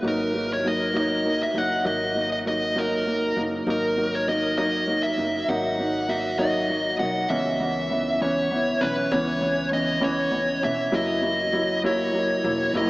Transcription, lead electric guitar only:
0.08 A#4
0.53 C#5
0.67 D#5
0.97 D#5
1.43 E5
1.58 F#5
1.86 D#5
2.32 D#5
2.48 D#5
2.78 A#4
3.70 A#4
4.15 C#5
4.29 D#5
4.58 D#5
5.03 E5
5.49 F#5
6.10 E5
6.39 D#5
6.99 F#5
7.29 E5
8.22 C#5
8.81 B4
9.12 C#5
9.73 D#5
10.04 C#5
10.64 E5
10.95 D#5
11.86 C#5
12.77 D#5

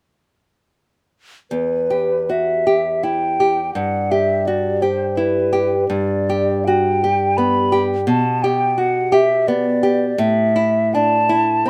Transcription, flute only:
1.51 B4
2.30 E5
3.04 G5
3.75 F#5
4.11 E5
4.46 D5
4.82 C5
5.17 B4
5.88 D5
6.65 G5
7.37 B5
8.08 A5
8.43 G5
8.79 F#5
9.14 E5
9.47 D5
10.19 E5
10.94 A5

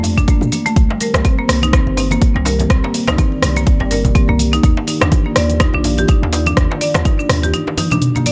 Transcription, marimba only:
0.18 D4
0.28 A#3
0.52 A#3
0.66 A3
0.90 G3
1.01 A#4
1.25 C4
1.39 A#3
1.63 D#4
1.74 C4
1.98 C4
2.12 A#3
2.36 G3
2.46 A#4
2.70 C4
2.84 A#3
3.08 D#4
3.19 C4
3.43 C4
3.57 A#3
3.81 G3
3.91 A#4
4.15 C4
4.29 A#3
4.53 D#4
4.63 D#4
4.88 D#4
5.02 D4
5.26 A#3
5.36 D5
5.61 D#4
5.74 D4
5.99 G4
6.09 D#4
6.33 D#4
6.47 D4
6.71 A#3
6.81 D5
7.05 D#4
7.19 D4
7.43 G4
7.54 D#4
7.78 D#4
7.92 D4
8.16 A#3
8.26 D5

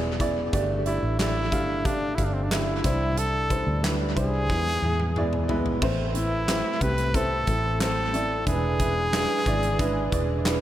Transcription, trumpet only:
Already playing: G#4
0.87 E4
1.20 E4
1.86 D4
2.15 E4
2.25 D4
2.34 C4
2.43 D4
2.53 E4
3.19 A4
4.17 G#4
6.15 E4
6.82 B4
7.15 A4
7.81 A4
8.48 G#4

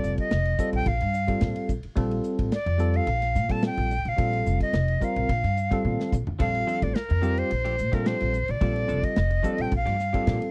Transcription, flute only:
Already playing: D5
0.19 D#5
0.75 G5
0.87 F5
2.53 D5
2.96 F5
3.51 A5
3.66 G5
4.09 F5
4.62 D#5
5.04 F5
6.40 F5
6.83 D5
6.96 A#4
7.38 C5
7.94 A#4
8.07 C5
8.51 D5
9.04 D#5
9.61 G5
9.76 F5

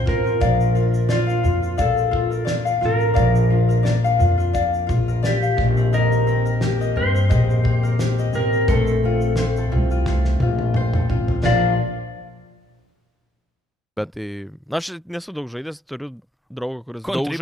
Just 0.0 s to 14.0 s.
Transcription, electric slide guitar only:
0.08 A#4
1.12 F4
1.82 A4
2.85 A#4
5.27 G4
5.94 A#4
6.97 C5
8.35 A#4
8.69 A4
11.46 D5

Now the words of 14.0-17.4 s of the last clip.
bet tai... Na, aš nesu daug žaidęs, turiu draugą, kuris daug Contribute.